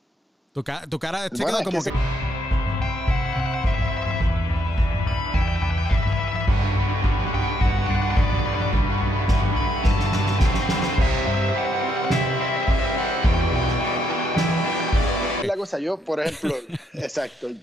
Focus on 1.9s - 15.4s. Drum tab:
CC |x---------------|----------------|x---------------|----------------|
RD |----------------|----------------|----------------|----------------|
SD |----------------|----------------|----------------|----o---oooooooo|
T2 |-----o------oo-o|-----o------oo-o|-----o------oo-o|-----o----------|
FT |o-o---o-o-o--o--|o-o---o-o-o--o--|o-o---o-o-o--o--|o-o---o---------|
BD |o---o---o---o---|o---o---o---o---|o---o---o---o---|o---o---o---o---|

CC |x---------------|----------------|
RD |--x-x-x-x-x-x-x-|x-x-x-x-x-x-x-x-|
SD |--------o-------|---o----o-------|
T2 |----------------|----------------|
FT |----------------|----------------|
BD |o-----------o---|o-----------o---|